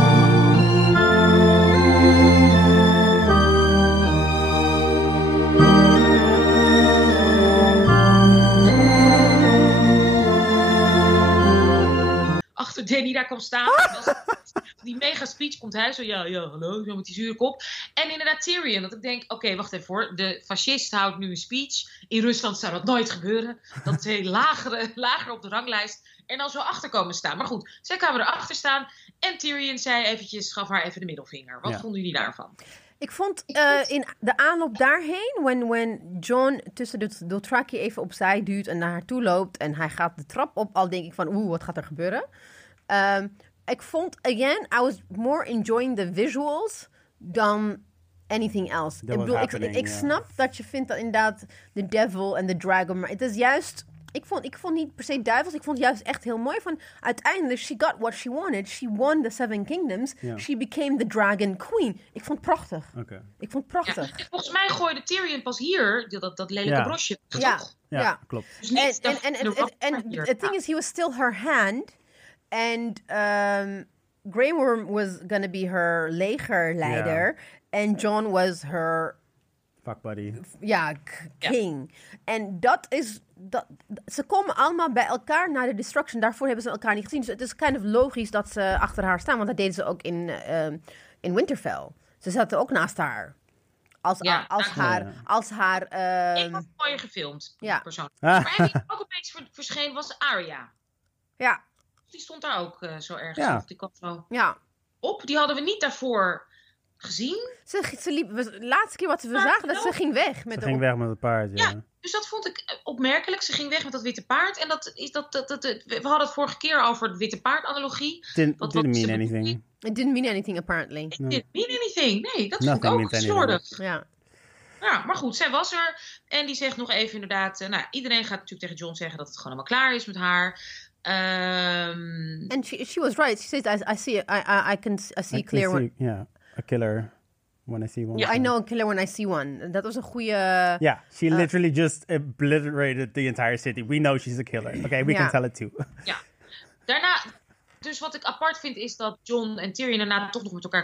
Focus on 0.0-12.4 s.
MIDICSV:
0, 0, Header, 1, 11, 480
1, 0, Start_track
1, 0, Tempo, 780234
1, 586, Time_signature, 3, 2, 24, 8
1, 2499, Tempo, 762389
1, 4899, Tempo, 787402
1, 6819, Tempo, 823045
1, 7626, End_track
2, 0, Start_track
2, 0, Title_t, "Violin section"
2, 0, Program_c, 0, 48
2, 0, Note_on_c, 0, 86, 102
2, 343, Note_off_c, 0, 86, 0
2, 345, Note_on_c, 0, 89, 99
2, 587, Note_off_c, 0, 89, 0
2, 593, Note_on_c, 0, 93, 104
2, 1065, Note_off_c, 0, 93, 0
2, 1072, Note_on_c, 0, 96, 102
2, 1545, Note_off_c, 0, 96, 0
2, 1550, Note_on_c, 0, 93, 102
2, 2025, Note_off_c, 0, 93, 0
2, 2025, Note_on_c, 0, 91, 100
2, 2490, Note_off_c, 0, 91, 0
2, 2504, Note_on_c, 0, 87, 99
2, 3226, Note_off_c, 0, 87, 0
2, 3463, Note_on_c, 0, 91, 107
2, 3684, Note_off_c, 0, 91, 0
2, 3701, Note_on_c, 0, 94, 102
2, 3820, Note_off_c, 0, 94, 0
2, 3828, Note_on_c, 0, 93, 102
2, 3942, Note_off_c, 0, 93, 0
2, 3947, Note_on_c, 0, 94, 120
2, 4416, Note_on_c, 0, 93, 110
2, 4421, Note_off_c, 0, 94, 0
2, 4898, Note_off_c, 0, 93, 0
2, 4901, Note_on_c, 0, 91, 108
2, 5390, Note_off_c, 0, 91, 0
2, 5392, Note_on_c, 0, 96, 123
2, 5855, Note_on_c, 0, 94, 96
2, 5863, Note_off_c, 0, 96, 0
2, 6331, Note_on_c, 0, 93, 108
2, 6332, Note_off_c, 0, 94, 0
2, 7051, Note_off_c, 0, 93, 0
2, 7053, Note_on_c, 0, 91, 74
2, 7287, Note_off_c, 0, 91, 0
2, 7290, Note_on_c, 0, 89, 74
2, 7535, Note_off_c, 0, 89, 0
2, 7540, Note_on_c, 0, 87, 69
2, 7626, Note_off_c, 0, 87, 0
2, 7626, End_track
3, 0, Start_track
3, 0, Title_t, "Flute"
3, 0, Program_c, 1, 73
3, 583, Note_on_c, 1, 89, 72
3, 811, Note_off_c, 1, 89, 0
3, 2027, Note_on_c, 1, 87, 79
3, 2247, Note_off_c, 1, 87, 0
3, 3461, Note_on_c, 1, 87, 79
3, 3683, Note_off_c, 1, 87, 0
3, 4893, Note_on_c, 1, 86, 82
3, 5123, Note_off_c, 1, 86, 0
3, 6333, Note_on_c, 1, 84, 75
3, 7268, Note_off_c, 1, 84, 0
3, 7293, Note_on_c, 1, 84, 58
3, 7626, Note_off_c, 1, 84, 0
3, 7626, End_track
4, 0, Start_track
4, 0, Title_t, "Violin section"
4, 0, Program_c, 2, 48
4, 0, Note_on_c, 2, 70, 90
4, 0, Note_on_c, 2, 79, 95
4, 564, Note_off_c, 2, 79, 0
4, 566, Note_off_c, 2, 70, 0
4, 590, Note_on_c, 2, 81, 88
4, 592, Note_on_c, 2, 69, 82
4, 2000, Note_off_c, 2, 81, 0
4, 2001, Note_off_c, 2, 69, 0
4, 2021, Note_on_c, 2, 79, 82
4, 2022, Note_on_c, 2, 70, 88
4, 3436, Note_off_c, 2, 79, 0
4, 3465, Note_on_c, 2, 75, 92
4, 4873, Note_off_c, 2, 70, 0
4, 4875, Note_off_c, 2, 75, 0
4, 4903, Note_on_c, 2, 70, 91
4, 4903, Note_on_c, 2, 77, 92
4, 6313, Note_off_c, 2, 70, 0
4, 6335, Note_on_c, 2, 69, 84
4, 7626, Note_off_c, 2, 69, 0
4, 7626, Note_off_c, 2, 77, 0
4, 7626, End_track
5, 0, Start_track
5, 0, Title_t, "Clarinet"
5, 0, Program_c, 3, 71
5, 0, Note_on_c, 3, 62, 90
5, 341, Note_on_c, 3, 65, 88
5, 350, Note_off_c, 3, 62, 0
5, 583, Note_off_c, 3, 65, 0
5, 587, Note_on_c, 3, 69, 97
5, 1073, Note_on_c, 3, 72, 94
5, 1082, Note_off_c, 3, 69, 0
5, 1380, Note_off_c, 3, 72, 0
5, 1547, Note_on_c, 3, 69, 90
5, 2026, Note_on_c, 3, 67, 94
5, 2035, Note_off_c, 3, 69, 0
5, 2500, Note_on_c, 3, 63, 80
5, 2509, Note_off_c, 3, 67, 0
5, 3224, Note_off_c, 3, 63, 0
5, 3457, Note_on_c, 3, 67, 96
5, 3699, Note_on_c, 3, 70, 92
5, 3708, Note_off_c, 3, 67, 0
5, 3818, Note_on_c, 3, 69, 83
5, 3827, Note_off_c, 3, 70, 0
5, 3935, Note_on_c, 3, 70, 96
5, 3945, Note_off_c, 3, 69, 0
5, 4415, Note_on_c, 3, 69, 96
5, 4424, Note_off_c, 3, 70, 0
5, 4898, Note_off_c, 3, 69, 0
5, 4902, Note_on_c, 3, 67, 94
5, 5394, Note_on_c, 3, 72, 99
5, 5403, Note_off_c, 3, 67, 0
5, 5860, Note_on_c, 3, 70, 80
5, 5869, Note_off_c, 3, 72, 0
5, 6344, Note_on_c, 3, 69, 86
5, 6353, Note_off_c, 3, 70, 0
5, 7057, Note_off_c, 3, 69, 0
5, 7062, Note_on_c, 3, 67, 68
5, 7297, Note_on_c, 3, 65, 67
5, 7305, Note_off_c, 3, 67, 0
5, 7541, Note_on_c, 3, 63, 58
5, 7550, Note_off_c, 3, 65, 0
5, 7626, Note_off_c, 3, 63, 0
5, 7626, End_track
6, 0, Start_track
6, 0, Title_t, "Oboe"
6, 0, Program_c, 4, 68
6, 585, Note_on_c, 4, 65, 81
6, 763, Note_off_c, 4, 65, 0
6, 2023, Note_on_c, 4, 67, 76
6, 2195, Note_off_c, 4, 67, 0
6, 3464, Note_on_c, 4, 67, 83
6, 3634, Note_off_c, 4, 67, 0
6, 4902, Note_on_c, 4, 65, 84
6, 5078, Note_off_c, 4, 65, 0
6, 6332, Note_on_c, 4, 65, 79
6, 7268, Note_off_c, 4, 65, 0
6, 7292, Note_on_c, 4, 65, 62
6, 7626, Note_off_c, 4, 65, 0
6, 7626, End_track
7, 0, Start_track
7, 0, Title_t, "Viola section"
7, 0, Program_c, 5, 48
7, 0, Note_on_c, 5, 58, 89
7, 0, Note_on_c, 5, 65, 94
7, 562, Note_off_c, 5, 58, 0
7, 590, Note_on_c, 5, 60, 87
7, 1998, Note_off_c, 5, 65, 0
7, 2000, Note_off_c, 5, 60, 0
7, 2021, Note_on_c, 5, 63, 88
7, 2021, Note_on_c, 5, 67, 84
7, 4873, Note_off_c, 5, 63, 0
7, 4873, Note_off_c, 5, 67, 0
7, 4895, Note_on_c, 5, 62, 95
7, 4895, Note_on_c, 5, 65, 89
7, 6309, Note_off_c, 5, 62, 0
7, 6336, Note_on_c, 5, 60, 84
7, 7626, Note_off_c, 5, 60, 0
7, 7626, Note_off_c, 5, 65, 0
7, 7626, End_track
8, 0, Start_track
8, 0, Title_t, "Cello section"
8, 0, Program_c, 6, 48
8, 0, Note_on_c, 6, 50, 88
8, 344, Note_on_c, 6, 53, 83
8, 345, Note_off_c, 6, 50, 0
8, 586, Note_off_c, 6, 53, 0
8, 588, Note_on_c, 6, 57, 94
8, 1072, Note_off_c, 6, 57, 0
8, 1074, Note_on_c, 6, 60, 97
8, 1546, Note_off_c, 6, 60, 0
8, 1548, Note_on_c, 6, 57, 95
8, 2015, Note_off_c, 6, 57, 0
8, 2025, Note_on_c, 6, 55, 93
8, 2500, Note_off_c, 6, 55, 0
8, 2503, Note_on_c, 6, 51, 89
8, 3211, Note_off_c, 6, 51, 0
8, 3464, Note_on_c, 6, 55, 90
8, 3685, Note_off_c, 6, 55, 0
8, 3702, Note_on_c, 6, 58, 85
8, 3818, Note_on_c, 6, 57, 88
8, 3820, Note_off_c, 6, 58, 0
8, 3937, Note_off_c, 6, 57, 0
8, 3937, Note_on_c, 6, 58, 100
8, 4416, Note_off_c, 6, 58, 0
8, 4416, Note_on_c, 6, 57, 96
8, 4898, Note_off_c, 6, 57, 0
8, 4898, Note_on_c, 6, 55, 100
8, 5386, Note_on_c, 6, 60, 110
8, 5389, Note_off_c, 6, 55, 0
8, 5860, Note_off_c, 6, 60, 0
8, 5861, Note_on_c, 6, 58, 88
8, 6333, Note_on_c, 6, 57, 90
8, 6335, Note_off_c, 6, 58, 0
8, 7038, Note_off_c, 6, 57, 0
8, 7052, Note_on_c, 6, 55, 74
8, 7291, Note_on_c, 6, 53, 68
8, 7292, Note_off_c, 6, 55, 0
8, 7535, Note_off_c, 6, 53, 0
8, 7537, Note_on_c, 6, 51, 61
8, 7626, Note_off_c, 6, 51, 0
8, 7626, End_track
9, 0, Start_track
9, 0, Title_t, "French horn section"
9, 0, Program_c, 7, 60
9, 0, Note_on_c, 7, 50, 86
9, 343, Note_off_c, 7, 50, 0
9, 354, Note_on_c, 7, 53, 76
9, 587, Note_on_c, 7, 57, 96
9, 591, Note_off_c, 7, 53, 0
9, 1062, Note_off_c, 7, 57, 0
9, 1085, Note_on_c, 7, 60, 90
9, 1551, Note_off_c, 7, 60, 0
9, 1554, Note_on_c, 7, 57, 91
9, 2020, Note_on_c, 7, 55, 93
9, 2027, Note_off_c, 7, 57, 0
9, 2498, Note_off_c, 7, 55, 0
9, 2500, Note_on_c, 7, 51, 86
9, 3224, Note_off_c, 7, 51, 0
9, 3463, Note_on_c, 7, 55, 96
9, 3684, Note_off_c, 7, 55, 0
9, 3710, Note_on_c, 7, 58, 90
9, 3824, Note_off_c, 7, 58, 0
9, 3825, Note_on_c, 7, 57, 85
9, 3941, Note_off_c, 7, 57, 0
9, 3944, Note_on_c, 7, 58, 98
9, 4419, Note_off_c, 7, 58, 0
9, 4423, Note_on_c, 7, 55, 102
9, 4896, Note_off_c, 7, 55, 0
9, 4904, Note_on_c, 7, 55, 99
9, 5382, Note_off_c, 7, 55, 0
9, 5395, Note_on_c, 7, 60, 102
9, 5864, Note_off_c, 7, 60, 0
9, 5869, Note_on_c, 7, 58, 81
9, 6330, Note_off_c, 7, 58, 0
9, 6342, Note_on_c, 7, 57, 92
9, 7056, Note_off_c, 7, 57, 0
9, 7058, Note_on_c, 7, 55, 75
9, 7295, Note_off_c, 7, 55, 0
9, 7296, Note_on_c, 7, 53, 66
9, 7470, Note_off_c, 7, 53, 0
9, 7543, Note_on_c, 7, 51, 57
9, 7626, Note_off_c, 7, 51, 0
9, 7626, End_track
10, 0, Start_track
10, 0, Title_t, "Timpani"
10, 0, Program_c, 8, 47
10, 3462, Note_on_c, 8, 51, 96
10, 4150, Note_off_c, 8, 51, 0
10, 4897, Note_on_c, 8, 46, 84
10, 5603, Note_off_c, 8, 46, 0
10, 7626, End_track
11, 0, Start_track
11, 0, Title_t, "Double bass section"
11, 0, Program_c, 10, 48
11, 0, Note_on_c, 10, 34, 88
11, 562, Note_off_c, 10, 34, 0
11, 591, Note_on_c, 10, 41, 87
11, 2000, Note_off_c, 10, 41, 0
11, 2025, Note_on_c, 10, 39, 77
11, 4875, Note_off_c, 10, 39, 0
11, 4901, Note_on_c, 10, 34, 89
11, 6312, Note_off_c, 10, 34, 0
11, 6335, Note_on_c, 10, 41, 75
11, 7626, Note_off_c, 10, 41, 0
11, 7626, End_track
0, 0, End_of_file